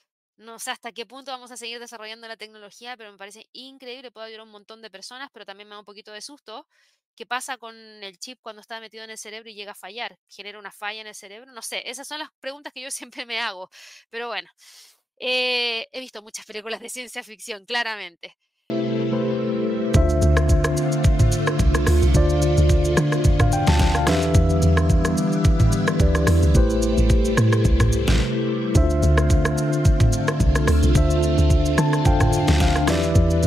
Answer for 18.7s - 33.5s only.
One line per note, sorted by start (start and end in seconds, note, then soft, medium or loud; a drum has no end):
18.70 19.92 C3 medium
18.70 19.90 G3 medium
18.70 19.09 A3 medium
18.70 19.92 A3 medium
18.70 19.09 E4 medium
18.70 19.90 E4 medium
18.70 19.09 G4 medium
18.70 19.10 B4 medium
18.70 19.10 C5 medium
19.12 19.94 A3 medium
19.12 19.94 E4 medium
19.12 19.95 G4 medium
19.12 19.95 B4 medium
19.12 19.95 C5 medium
19.94 20.21 D2 loud
19.94 22.10 D3 medium
19.94 24.03 D3 medium
19.94 24.03 A3 medium
19.94 22.12 C4 medium
19.94 22.11 D4 medium
19.94 20.02 E4 medium
19.94 24.03 F4 medium
19.94 22.11 C5 medium
19.94 22.12 E5 medium
19.94 kick loud
19.94 shaker medium
20.02 22.14 F4 medium
20.09 shaker medium
20.22 20.75 D2 loud
20.22 shaker medium
20.37 cross-stick loud
20.37 shaker medium
20.49 kick loud
20.49 shaker medium
20.64 cross-stick loud
20.64 shaker medium
20.77 shaker loud
20.92 shaker medium
21.04 kick loud
21.04 shaker medium
21.19 kick loud
21.19 mid tom medium
21.19 shaker medium
21.32 shaker loud
21.47 cross-stick medium
21.47 shaker medium
21.59 21.86 C2 medium
21.59 kick loud
21.59 shaker medium
21.75 cross-stick medium
21.75 shaker medium
21.87 22.02 D2 loud
21.87 cross-stick medium
21.87 open hi-hat medium
21.87 shaker medium
22.02 22.14 C2 medium
22.02 shaker medium
22.14 22.55 D2 loud
22.14 24.05 B2 medium
22.14 23.49 D3 medium
22.14 23.49 D4 medium
22.14 23.50 F4 medium
22.14 23.50 C5 medium
22.14 23.50 D5 medium
22.14 kick loud
22.14 shaker loud
22.30 shaker medium
22.42 shaker medium
22.57 22.95 D2 medium
22.57 shaker medium
22.69 kick loud
22.69 shaker medium
22.85 shaker medium
22.97 23.26 D3 loud
22.97 cross-stick loud
22.97 shaker loud
23.12 cross-stick medium
23.12 shaker medium
23.24 23.66 F2 loud
23.24 kick loud
23.24 shaker medium
23.40 23.52 F5 medium
23.40 kick loud
23.40 cross-stick loud
23.40 mid tom loud
23.40 shaker medium
23.52 23.67 G5 medium
23.52 shaker loud
23.67 24.09 D2 medium
23.67 23.94 A5 medium
23.67 snare medium
23.67 shaker medium
23.79 kick loud
23.79 snare medium
23.79 shaker medium
23.95 24.21 F5 medium
23.95 cross-stick medium
23.95 shaker medium
24.07 24.34 E2 loud
24.07 26.52 D3 medium
24.07 25.96 E3 medium
24.07 26.52 G3 medium
24.07 26.52 B3 medium
24.07 25.96 D4 medium
24.07 28.71 E4 medium
24.07 25.96 G4 medium
24.07 25.97 B4 medium
24.07 25.97 E5 medium
24.07 cross-stick loud
24.07 snare medium
24.07 open hi-hat medium
24.07 shaker medium
24.22 shaker medium
24.35 24.61 E2 loud
24.35 kick loud
24.35 shaker loud
24.50 shaker medium
24.62 25.15 E2 medium
24.62 shaker medium
24.77 cross-stick loud
24.77 shaker medium
24.90 kick loud
24.90 shaker medium
25.05 cross-stick medium
25.05 shaker medium
25.17 shaker loud
25.32 shaker medium
25.45 kick loud
25.45 shaker medium
25.60 kick loud
25.60 mid tom medium
25.60 shaker medium
25.72 shaker loud
25.87 cross-stick loud
25.87 shaker medium
26.00 26.26 D2 medium
26.00 26.55 E3 medium
26.00 26.55 D4 medium
26.00 26.55 G4 medium
26.00 26.55 B4 medium
26.00 26.56 D5 medium
26.00 kick loud
26.00 shaker medium
26.15 cross-stick medium
26.15 shaker medium
26.27 26.42 E2 loud
26.27 cross-stick loud
26.27 open hi-hat medium
26.27 shaker medium
26.42 26.54 D2 medium
26.42 shaker medium
26.54 26.96 A1 loud
26.54 28.73 C3 medium
26.54 28.73 G3 medium
26.54 28.71 A3 medium
26.54 28.73 A3 medium
26.54 28.71 E4 medium
26.54 28.71 G4 medium
26.54 28.72 B4 medium
26.54 28.72 C5 medium
26.54 kick loud
26.54 shaker loud
26.70 shaker medium
26.82 shaker medium
26.98 27.36 A1 loud
26.98 shaker medium
27.10 kick loud
27.10 shaker medium
27.25 shaker medium
27.37 27.64 A2 loud
27.37 cross-stick loud
27.37 shaker loud
27.53 cross-stick medium
27.53 shaker medium
27.65 28.06 C2 loud
27.65 kick loud
27.65 shaker medium
27.80 kick loud
27.80 cross-stick medium
27.80 mid tom loud
27.80 shaker medium
27.93 shaker loud
28.07 28.20 A1 loud
28.07 snare medium
28.07 shaker medium
28.75 29.01 D2 loud
28.75 30.91 D3 medium
28.75 33.47 D3 medium
28.75 32.84 A3 medium
28.75 32.84 C4 medium
28.75 30.91 D4 medium
28.75 28.83 E4 medium
28.75 32.84 F4 loud
28.75 30.92 C5 medium
28.75 30.92 E5 medium
28.75 kick loud
28.75 shaker loud
28.82 30.95 F4 medium
28.90 shaker medium
29.03 29.55 D2 loud
29.03 shaker medium
29.18 cross-stick loud
29.18 shaker medium
29.30 kick loud
29.30 shaker medium
29.45 cross-stick loud
29.45 shaker medium
29.58 shaker loud
29.73 shaker medium
29.85 kick loud
29.85 shaker medium
30.00 kick loud
30.00 mid tom medium
30.00 shaker medium
30.13 shaker loud
30.28 cross-stick loud
30.28 shaker medium
30.40 30.67 C2 medium
30.40 kick loud
30.40 shaker medium
30.55 cross-stick medium
30.55 shaker medium
30.67 30.82 D2 medium
30.67 cross-stick loud
30.67 open hi-hat medium
30.67 shaker medium
30.83 30.95 C2 medium
30.83 shaker medium
30.95 31.36 D2 loud
30.95 32.03 D3 medium
30.95 32.03 D4 medium
30.95 32.04 F4 medium
30.95 32.04 C5 medium
30.95 32.04 E5 medium
30.95 kick loud
30.95 shaker loud
31.10 shaker medium
31.23 shaker medium
31.38 31.76 D2 loud
31.38 shaker medium
31.50 kick loud
31.50 shaker medium
31.66 shaker medium
31.78 32.07 D3 loud
31.78 32.04 A5 medium
31.78 cross-stick loud
31.78 shaker loud
31.93 cross-stick medium
31.93 shaker medium
32.05 32.46 F2 loud
32.05 32.88 D3 medium
32.05 32.88 D4 medium
32.05 32.88 F4 medium
32.05 32.89 C5 medium
32.05 32.60 F5 medium
32.05 32.57 G5 medium
32.05 kick loud
32.05 shaker medium
32.20 kick loud
32.20 cross-stick loud
32.20 mid tom medium
32.20 shaker medium
32.33 shaker loud
32.48 32.89 D2 medium
32.48 snare medium
32.48 shaker medium
32.60 32.86 F5 medium
32.60 kick loud
32.60 snare medium
32.60 shaker medium
32.76 cross-stick medium
32.76 shaker medium
32.87 33.14 E2 loud
32.87 33.47 E3 medium
32.87 33.47 G3 medium
32.87 33.47 B3 medium
32.87 33.47 E4 loud
32.87 33.47 E4 medium
32.87 33.47 G4 medium
32.87 33.47 B4 medium
32.87 33.47 D5 medium
32.87 33.14 E5 medium
32.87 cross-stick loud
32.87 snare medium
32.87 open hi-hat medium
32.87 shaker medium
33.03 shaker medium
33.15 33.42 E2 loud
33.15 kick loud
33.15 shaker medium
33.30 shaker medium
33.43 33.47 E2 loud
33.43 shaker medium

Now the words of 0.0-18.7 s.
No sé hasta qué punto vamos a seguir desarrollando la tecnología, pero me parece increíble, puede ayudar a un montón de personas, pero también me da un poquito de susto ¿Qué pasa con el chip cuando está metido en el cerebro y llega a fallar? ¿Genera una falla en el cerebro? No sé, esas son las preguntas que yo siempre me hago. Pero bueno, eh, he visto muchas películas de ciencia ficción, claramente.